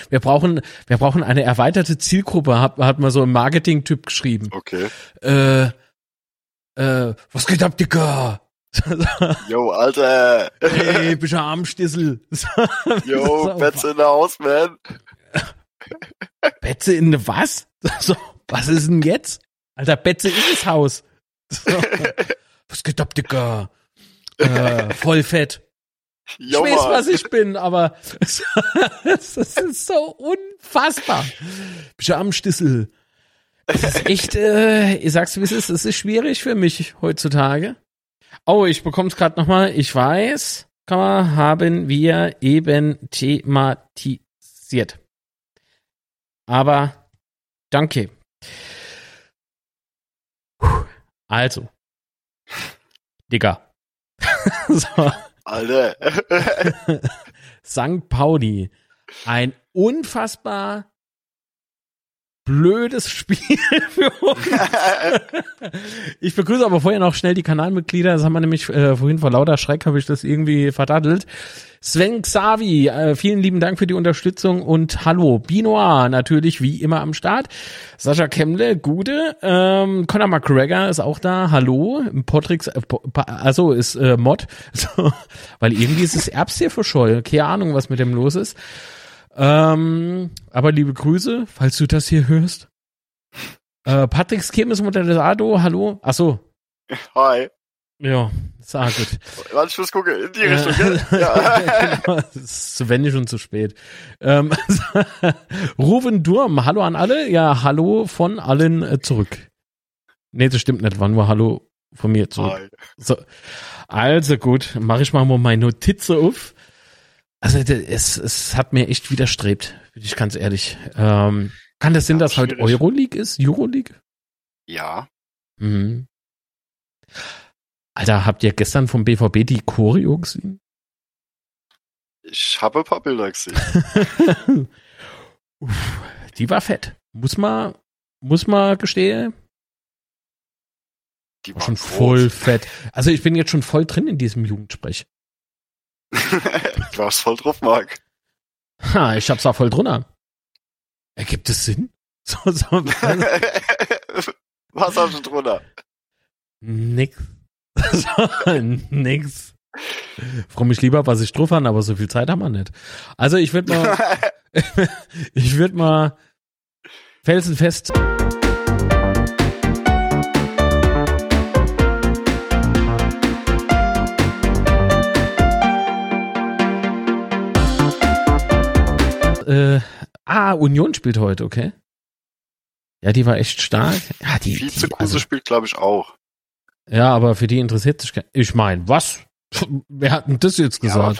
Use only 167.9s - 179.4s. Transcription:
<<
  \new Staff \with { instrumentName = "Grand piano" } { \time 4/4 \key g \minor \tempo 4 = 125 bes'4 bes'4 d''4. r8 | fis''4. d''2 c''8 | bes'2 r2 | f''4. r8 d''8 d''4 f''8 |
g''2. r4 | r4 f''4 d''4. d''8 | }
  \new Staff \with { instrumentName = "Synth pluck" } { \time 4/4 \key g \minor <bes f' g'>8 <bes f' g'>8 <bes f' g'>8 <bes f' g'>8 <bes f' g'>8 <bes f' g'>8 <bes f' g'>8 <bes f' g'>8 | <a d' fis'>8 <a d' fis'>8 <a d' a'>8 <a d' fis'>8 <a d' fis'>8 <a d' fis'>8 <a d' fis'>8 <a d' fis'>8 | <bes c' f'>8 <bes c' f'>8 <bes c' f'>8 <bes c' f'>8 <bes c' f'>8 <bes c' f'>8 <bes c' f'>8 <bes c' f'>8 | <g bes f'>8 <g bes f'>8 <g bes f'>8 <g bes f'>8 <g bes g'>8 <g bes g'>8 <g bes f'>8 <g bes f'>8 |
<g bes g'>8 <g bes f'>8 <g bes f'>8 <g bes f'>8 <g bes f'>8 <g bes f'>8 <g bes f'>8 <g bes f'>8 | <c' d' f'>8 <c' d' f'>8 <c' d' f'>8 <c' d' f'>8 <c' d' f'>8 <c' d' f'>8 <c' d' g'>8 <c' d' f'>8 | }
  \new Staff \with { instrumentName = "Analog synth bass" } { \clef bass \time 4/4 \key g \minor g,,16 r16 g,,16 r16 g,,16 r16 g,,16 g,,16 g,,16 g,16 g,,16 r16 g,,16 r16 f,,16 r16 | d,16 r16 d,16 r16 d,16 r16 d,16 d,16 d,16 d16 d,16 r16 d,16 r16 c,16 r16 | bes,,16 r16 bes,,16 r16 bes,,16 r16 bes,,16 bes,,16 bes,,16 bes,16 bes,,16 r16 bes,,16 r16 a,,16 r16 | g,,16 r16 g,,16 r16 g,,16 r16 g,,16 g,,16 g,,16 g,16 g,,16 r16 g,,16 r16 f,,16 r16 |
r1 | d,16 r16 d16 r16 d,16 r16 d16 r16 d,16 r16 d,16 d,16 c,16 r16 a,,16 r16 | }
  \new DrumStaff \with { instrumentName = "Drums" } \drummode { \time 4/4 <hh bd>8 hh16 hh16 <hh sn>8 hh16 hh16 <hh bd>8 hh16 hh16 <hh sn>8 hh16 hh16 | <hh bd>8 hh16 hh16 <hh sn>8 hh16 hh16 <hh bd>8 hh16 hh16 <hh sn>8 <hh bd>16 hh16 | <hh bd>8 hh16 hh16 <hh sn>8 hh16 hh16 <hh bd>8 hh16 hh16 <hh sn>8 hh16 hh16 | <hh bd>8 hh16 hh16 <hh sn>8 hh16 hh16 <hh bd>8 hh16 hh16 <hh sn>8 <hh bd>16 hh16 |
r4 r4 r4 r4 | <cymc hh bd>16 hh16 hh16 hh16 <hh sn>16 hh16 <hh bd>16 hh16 <hh bd>16 hh16 <hh bd>16 hh16 <hh sn>16 hh16 hh16 hh16 | }
>>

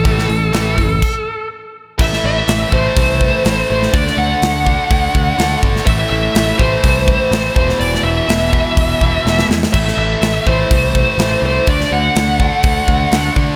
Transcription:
<<
  \new Staff \with { instrumentName = "Lead electric guitar" } { \time 4/4 \key c \major \tempo 4 = 124 a'2. r4 | \key a \dorian e''8 e''4 c''2 c''8 | d''8 fis''2. r8 | e''8 e''4 c''2 c''8 |
d''8 e''2. r8 | e''8 e''4 c''2 c''8 | d''8 fis''2. r8 | }
  \new Staff \with { instrumentName = "Distorted electric guitar" } { \clef bass \time 4/4 \key c \major <a, e a>8 <a, e>8 <a, e a>8 <a, e>8 r2 | \key a \dorian <a, e a>4. <a, e a>4. <a, e a>4 | <d a d'>4. <d a d'>4. <d a d'>4 | <a, e a>4. <a, e a>4. <a, e a>8 <e, b, e>8~ |
<e, b, e>4 <e, b, e>4. <e, b, e>4 r8 | <a, e a>4. <a, e a>4. <a, e a>4 | <d a d'>4. <d a d'>4. <d a d'>4 | }
  \new Staff \with { instrumentName = "Picked electric bass" } { \clef bass \time 4/4 \key c \major a,,8 a,,8 a,,8 fis,,8 r2 | \key a \dorian a,,8 a,,8 a,,8 a,,8 c,4 a,,8 a,,8 | d,8 d,8 d,4 d,8 d,8 d,8 g,,8 | a,,8 a,,8 a,,8 a,,8 c,4 a,,8 e,,8 |
e,,8 e,,8 e,,4 e,,8 e,,8 e,,8 e,8 | a,,8 a,,8 a,,8 a,,8 c,4 a,,8 c,8 | d,8 d,8 d,4 d,8 d,8 d,8 d8 | }
  \new DrumStaff \with { instrumentName = "Drums" } \drummode { \time 4/4 <hho bd>16 sn16 hho8 <hho sn>8 <hho bd>8 <cymc bd>4 r4 | <cymc bd>16 sn8. <hho sn>8 bd8 <hho bd>8 bd8 <hho sn>8. sn16 | <hho bd>16 sn8. <hho sn>8 bd8 <hho bd>8 bd8 <hho sn>8 bd16 sn16 | <hho bd>4 <hho sn>8 bd8 <hho bd>8 bd8 <hho sn>8 bd16 sn16 |
hho16 sn8. <hho sn>8 bd8 <hho bd>8 bd8 sn16 sn16 sn16 sn16 | <cymc bd>16 sn8. <hho sn>8 bd8 <hho bd>8 bd8 <hho sn>4 | <hho bd>16 sn8. <hho sn>8 bd8 <hho bd>8 bd8 <hho sn>8 bd8 | }
>>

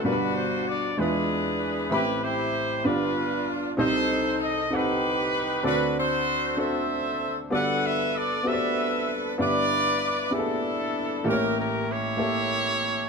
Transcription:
<<
  \new Staff \with { instrumentName = "Horn section" } { \time 6/8 \key g \major \tempo 4. = 64 << { b'8 c''8 d''8 b'4. | b'8 c''4 b'4 r8 | c''4 ees''8 b'4. | b'8 c''4 e''4. |
fis''8 e''8 d''8 e''4 r8 | d''4. a'4. | bes'8 bes'8 cis''2 | } \\ { <d' fis'>4. <d' gis'>4. | <e' g'>8 <e' g'>4 <d' f'>4. | <ees' a'>4. <ees' g'>4. | fis'8 <fis' a'>4 <a' c''>4. |
<a' b'>4. <a' b'>4. | b'4. <d' e'>4. | <cis' g'>4 <e' g'>2 | } >> }
  \new Staff \with { instrumentName = "Upright piano" } { \time 6/8 \key g \major << { a'16 r2 r8. | r2. | r2. | r2. |
r2. | r2. | r2. | } \\ { <b, g d' fis' bes' b''>4 r8 <gis d' e' f' b'>4 r8 | <a c' e' g' b''>4 r8 <b d' f' g' d''>4 r8 | <c' ees' g' a' ees''>4 r8 <c' ees' g' a' fis''>4 r8 | <c' d' fis' a' d''>4 r8 <c' d' fis' a' c''>4 r8 |
<b fis' g' a' d''>4 r8 <b fis' g' a' c'' d''>4 r8 | <b d' e' g' d''>4 r8 <b d' e' g' aes' a'>4 r8 | <a bes e' g' bes' cis''>4 r8 <bes e' g' a' cis''>4 r8 | } >> }
  \new Staff \with { instrumentName = "Upright piano" } { \clef bass \time 6/8 \key g \major <g,, g,>4. <e, e>4. | <a,, a,>4. <g,, g,>4. | <c, c>2. | <d, d>2. |
<g,, g,>2. | <g,, g,>2. | <a,, a,>2. | }
>>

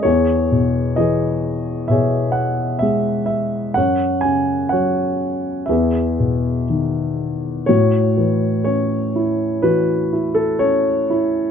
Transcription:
<<
  \new Staff \with { instrumentName = "Grand piano" } { \time 4/4 \key a \lydian \tempo 4 = 62 << { cis''4 dis''4 e''8 fis''8 e''8 e''8 | fis''8 gis''8 fis''4 e''4 r4 | cis''4 cis''4 b'8. a'16 cis''4 | } \\ { gis'4 <gis' b'>4 <gis' cis''>2 | cis''4 cis''4 <gis' b'>2 | fis'2 fis'2 | } >> }
  \new Staff \with { instrumentName = "Grand piano" } { \clef bass \time 4/4 \key a \lydian e,8 b,8 e4 b,4 gis4 | fis,8 cis8 fis4 e,8 b,8 dis4 | a,8 e8 cis'8 e'8 e8 e'8 cis'8 e'8 | }
>>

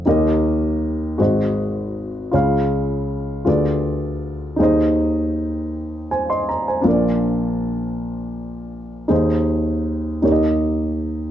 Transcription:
\new Staff \with { instrumentName = "Grand piano" } { \time 6/8 \key aes \major \tempo 4. = 53 << { r2. | r2. | r2 <c'' aes''>16 <ees'' c'''>16 bes''16 <c'' aes''>16~ | <c'' aes''>16 r2 r8. |
r2. | } \\ { <ees, ees ees' g' bes' ees''>4. <aes,, aes, ges' aes' c'' ees''>4. | <des, des f' aes' des'' f''>4. <d, d f' aes' b' d''>4. | <ees, ees ees' aes' c'' ees''>2. | <bes,, bes, d' f' bes' d''>2. |
<ees, ees ees' aes' c'' ees''>4. <ees, ees ees' g' bes' des'' ees''>4. | } >> }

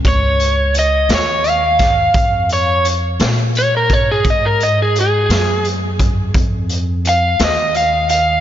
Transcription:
<<
  \new Staff \with { instrumentName = "Overdriven electric guitar" } { \time 12/8 \key des \major \tempo 4. = 57 des''4 ees''8 des''8 f''4. des''8 r4 des''16 bes'16 des''16 aes'16 | ees''16 bes'16 ees''16 aes'16 aes'4 r2 f''8 ees''8 f''8 f''8 | }
  \new Staff \with { instrumentName = "Upright bass" } { \clef bass \time 12/8 \key des \major des,4. ees,4. f,4. bes,4. | aes,4. ges,4. f,4. ees,4. | }
  \new DrumStaff \with { instrumentName = "Drums" } \drummode { \time 12/8 <hh bd>8 hh8 hh8 <hh sn>8 hh8 <hh bd sn>8 <hh bd>8 hh8 hh8 <hh sn>8 hh8 <hh bd>8 | <hh bd>8 hh8 hh8 <hh sn>8 hh8 <hh bd>8 <hh bd>8 hh8 hh8 <hh sn>8 hh8 hh8 | }
>>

